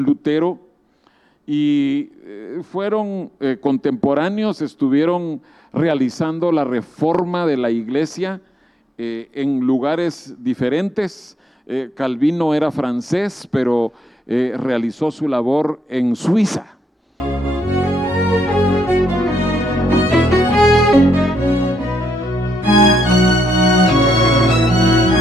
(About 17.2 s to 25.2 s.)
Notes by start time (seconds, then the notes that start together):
Already playing: C#4 F4 G#4 C#5 F5
17.23 C#2
17.44 C#4 F4 G#4 C#5 F5
17.64 F#1 C#4 F#4 C#5 F#5
17.86 C#4 F#4 G#4 C#5 G#5
18.06 F#1 A#4 A#5
18.27 C#4 F#4 C#5
18.48 F#1 G#4 G#5
18.69 C#4 F#4 C#5
18.88 F#1 F#4 F#5
19.09 B3 F4 F#4 D#5 F5
19.29 F#1 D#4 D#5
19.50 B3 F#4 D#5
19.70 F#1
19.90 B3 D#4 F#4 D#5
20.10 E1 B3 E4 G#4 C#5 E5
20.31 B3 F#4 G#4 C#5 F#5
20.51 E1 G#4 G#5
20.73 B3 G#4 C#5
20.93 F#1 A#3 C#4 G#4 C#5 E5
21.14 A#3 D#4 G#4 D#5 E5
21.36 B1 B3 C#4 F#4 C#5 D#5
21.58 B3 F#4 D#5
21.79 B1 B3 D#4 B4
22.01 E4 D#5
22.22 B1 F#4
22.44 D#5
22.64 B1 G#3 D#4 F#4 G#5 G#6
23.06 F#3 D#4 F#4 F#5 F#6
23.47 F#3 D#4 F#4 F#5 F#6
23.88 A#1 C#3 E4 F#4 C#5 C#6
24.50 E3 E5 E6
24.70 F#3 E4 F#4 F#5 F#6
25.11 B1 G#3 D#4 F#4 G#5 G#6